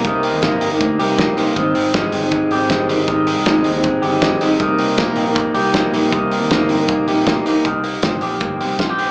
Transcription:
<<
  \new Staff \with { instrumentName = "Clean electric guitar" } { \time 4/4 \key c \minor \tempo 4 = 158 <ees bes c' g'>8 c'8 bes8 c'8 bes8 g'8 bes8 c'8 | ees8 c'8 aes8 c'8 aes8 g'8 aes8 c'8 | ees8 c'8 aes8 c'8 aes8 g'8 aes8 c'8 | ees8 c'8 bes8 c'8 bes8 g'8 bes8 c'8 |
ees8 c'8 bes8 c'8 bes8 g'8 bes8 c'8 | ees8 bes8 c'8 g'8 bes8 c'8 f'16 g'16 c'8 | }
  \new Staff \with { instrumentName = "Steel-string acoustic guitar" } { \time 4/4 \key c \minor <c g bes ees'>4 <c g bes ees'>8. <g bes ees'>8. <c g bes ees'>4 <c g bes ees'>8 | <ees g c' ees'>4 <aes, ees g c' ees'>8. <g c' ees'>8. <ees g c' ees'>4 <aes, ees g c' ees'>8 | <ees g c' ees'>4 <aes, ees g c' ees'>8. <g c' ees'>8. <ees g c' ees'>4 <aes, ees g c' ees'>8 | <c g bes ees'>4 <c g bes ees'>8. <g bes ees'>8. <c g bes ees'>4 <c g bes ees'>8 |
<c g bes ees'>4 <c g bes ees'>8. <g bes ees'>8. <c g bes ees'>4 <c g bes ees'>8 | r1 | }
  \new Staff \with { instrumentName = "Picked electric bass" } { \clef bass \time 4/4 \key c \minor c,8. ees,16 g,,8 g,,8 d,8 c,4 r8 | aes,,8 aes,,4 g,,4 aes,,4 g,,8 | aes,,8. c,16 ees,8 ees,8 aes,,8 g,,4 r8 | c,8 c,4 bes,,4 c,4 bes,,8 |
c,8. ees,16 g,,8 g,,8 c,8 bes,,4 r8 | c,4 g,,8 bes,,8 g,,8 c,4 bes,,8 | }
  \new DrumStaff \with { instrumentName = "Drums" } \drummode { \time 4/4 <hh bd>8 hho8 <hh bd sn>8 hho8 <hh bd>8 hho8 <hh bd sn>8 hho8 | <hh bd>8 hho8 <hh bd sn>8 hho8 <hh bd>8 hho8 <hh bd sn>8 hho8 | <hh bd>8 hho8 <hh bd sn>8 hho8 <hh bd>8 hho8 <hh bd sn>8 hho8 | <hh bd>8 hho8 <hh bd sn>8 hho8 <hh bd>8 hho8 <hh bd sn>8 hho8 |
<hh bd>8 hho8 <hh bd sn>8 hho8 <hh bd>8 hho8 <hh bd sn>8 hho8 | <hh bd>8 hho8 <hh bd sn>8 hho8 <hh bd>8 hho8 <hh bd sn>8 hho8 | }
>>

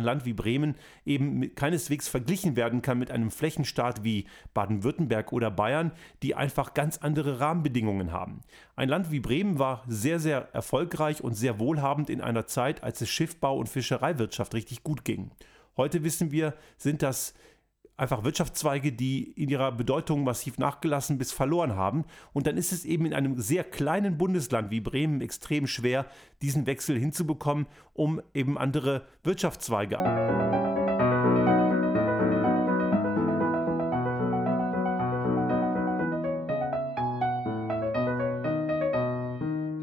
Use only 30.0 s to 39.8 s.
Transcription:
<<
  \new Staff \with { instrumentName = "Grand piano" } { \time 4/4 \key b \mixolydian \tempo 4 = 123 e''16 cis''16 b'16 e''16 g''16 e''16 cis''16 e''16 dis''16 b'16 a'16 dis''16 fis''16 dis''16 b'16 dis''16 | dis''16 b'16 a'16 dis''16 fis''16 dis''16 b'16 dis''16 e''16 b'16 a'16 e''16 b'16 e''16 b'16 e''16 | fis''16 b'16 a'16 fis''16 e''16 fis''16 b'16 fis''16 fis''16 b'16 a'16 fis''16 dis''16 fis''16 b'16 fis''16 | b'16 dis''16 cis''8 dis''16 fis''16 e''8 gis''8 fis''4 e''16 cis''16 |
dis''16 b'16 cis''8 dis''8 dis''16 cis''16 dis''4. r8 | }
  \new Staff \with { instrumentName = "Grand piano" } { \clef bass \time 4/4 \key b \mixolydian << { r1 | r1 | r1 | b1 |
b1 | } \\ { ais,8 <g cis'>8 <g cis'>8 <g cis'>8 b,8 <fis b dis'>8 <fis b dis'>8 <fis b dis'>8 | a,8 <fis b dis'>8 <fis b dis'>8 <fis b dis'>8 gis,8 <e b>8 <e b>8 <e b>8 | b,8 <fis b>8 <fis b>8 <fis b>8 b,8 <fis b dis'>8 <fis b dis'>8 <fis b dis'>8 | e4 cis4 b,4 a,4 |
b,4 dis4 b,4 dis4 | } >> }
>>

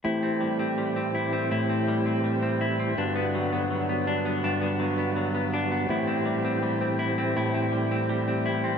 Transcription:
<<
  \new Staff \with { instrumentName = "Clean electric guitar" } { \time 4/4 \key a \dorian \tempo 4 = 82 <a, e'>16 c'16 g16 c'16 g16 c'16 e'16 c'16 <a, e'>16 c'16 g16 c'16 g16 c'16 e'16 c'16 | <g, d'>16 b16 fis16 b16 fis16 b16 d'16 b16 <g, d'>16 b16 fis16 b16 fis16 b16 d'16 b16 | <a, e'>16 c'16 g16 c'16 g16 c'16 e'16 c'16 <a, e'>16 c'16 g16 c'16 g16 c'16 e'16 c'16 | }
  \new Staff \with { instrumentName = "Tonewheel organ" } { \clef bass \time 4/4 \key a \dorian <a, e c' g'>1 | <g, d b fis'>1 | <a, e c' g'>1 | }
>>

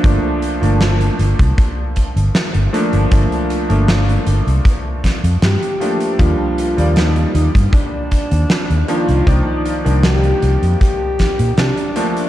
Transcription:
<<
  \new Staff \with { instrumentName = "Alto saxophone" } { \time 4/4 \key g \minor \tempo 4 = 78 r1 | r2. g'4 | f'4 ees'8 ees'8 d'4. f'8 | ees'8 r8 g'4 g'4 d'4 | }
  \new Staff \with { instrumentName = "Electric grand piano" } { \time 4/4 \key g \minor <f a bes d'>8. <f a bes d'>2~ <f a bes d'>8. <f a bes d'>8 | <f a bes d'>8. <f a bes d'>2~ <f a bes d'>8. <f a bes d'>8 | <f g bes d'>8. <f g bes d''>2~ <f g bes d''>8. <ees f bes d'>8 | <ees f bes d''>8. <ees f bes d'>2~ <ees f bes d'>8. <f a bes d'>8 | }
  \new Staff \with { instrumentName = "Fretless electric bass" } { \clef bass \time 4/4 \key g \minor g,,16 r8 g,,8 r16 g,,16 c,16 r8. g,,16 r16 g,,16 r16 g,,16 | g,,16 r8 g,,8 r16 g,,16 c,16 r8. f,16 g,16 r8. | ees,16 r8 ees,8 r16 ees,16 g,16 r8. ees,16 r16 ees,16 r16 c,16 | c,16 r8 c,8 r16 c,16 f,16 r8. bes,16 c16 r8. | }
  \new DrumStaff \with { instrumentName = "Drums" } \drummode { \time 4/4 <hh bd>8 hh16 hh16 <hh sn>16 hh16 hh16 <hh bd>16 <hh bd>8 <hh bd>16 hh16 <hh sn>16 hh16 hh16 hh16 | <hh bd>16 hh16 hh16 hh16 <hh sn>16 hh16 hh16 hh16 <hh bd>8 <hh bd sn>16 hh16 <hh sn>16 hh16 hh16 hh16 | <hh bd>8 hh16 hh16 <hh sn>16 hh16 hh16 <hh bd>16 <hh bd>8 <hh bd>16 hh16 <hh sn>16 hh16 hh16 hh16 | <hh bd>8 hh16 hh16 <hh sn>16 hh16 hh16 hh16 <hh bd>8 <hh bd sn>16 hh16 <hh sn>16 hh16 hh16 hh16 | }
>>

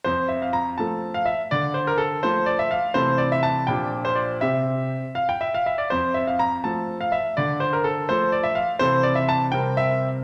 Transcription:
<<
  \new Staff \with { instrumentName = "Grand piano" } { \time 6/8 \key f \major \tempo 4. = 82 c''8 e''16 f''16 bes''8 a''8. f''16 e''8 | d''8 c''16 bes'16 a'8 c''8 d''16 e''16 f''8 | c''8 d''16 e''16 a''8 g''8. c''16 d''8 | e''4. f''16 g''16 e''16 f''16 e''16 d''16 |
c''8 e''16 f''16 bes''8 a''8. f''16 e''8 | d''8 c''16 bes'16 a'8 c''8 d''16 e''16 f''8 | c''8 d''16 e''16 a''8 g''8 e''4 | }
  \new Staff \with { instrumentName = "Grand piano" } { \time 6/8 \key f \major f,4. <f a a'>4. | d4. <f a a'>4. | <c e a a'>4. <bes, f d' g'>4. | <c c' g'>4. r4. |
f,4. <f a a'>4. | d4. <f a a'>4. | <c e c' a'>4. <c g c' bes'>4. | }
>>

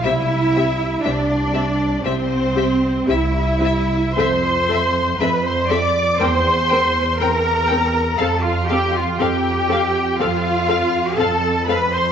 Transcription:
<<
  \new Staff \with { instrumentName = "Violin section" } { \time 4/4 \key c \major \tempo 4 = 60 e''4 d''4 c''4 e''4 | c'''4 b''16 c'''16 d'''8 c'''4 bes''4 | a''16 f''16 g''16 f''16 g''4 f''4 a''8 b''16 c'''16 | }
  \new Staff \with { instrumentName = "Violin section" } { \time 4/4 \key c \major e''8 e''8 e''8 e''8 e''8 e''8 e''8 e''8 | e''8 e''8 e''8 e''8 g''8 g''8 g''8 g''8 | f''8 f''8 f''8 f''8 f''8 f''8 f''8 f''8 | }
  \new Staff \with { instrumentName = "Cello section" } { \time 4/4 \key c \major e'4 d'4 c'4 e'4 | c''4 b'16 c''16 d''8 c''4 bes'4 | a'16 f'16 g'16 f'16 g'4 f'4 a'8 b'16 c''16 | }
  \new Staff \with { instrumentName = "Viola section" } { \time 4/4 \key c \major <c' g'>8 <c' g'>8 <c' g'>8 <c' g'>8 <c' g'>8 <c' g'>8 <c' g'>8 <c' g'>8 | <c' a'>8 <c' a'>8 <c' a'>8 <c' a'>8 <c' bes'>8 <c' bes'>8 <c' bes'>8 <c' bes'>8 | <c' a'>8 <c' a'>8 <c' a'>8 <c' a'>8 <c' a'>8 <c' a'>8 <c' a'>8 <c' a'>8 | }
  \new Staff \with { instrumentName = "Double bass section" } { \clef bass \time 4/4 \key c \major c,4 c,4 c,4 c,4 | f,4 f,4 e,4 e,4 | f,4 f,4 f,4 f,4 | }
>>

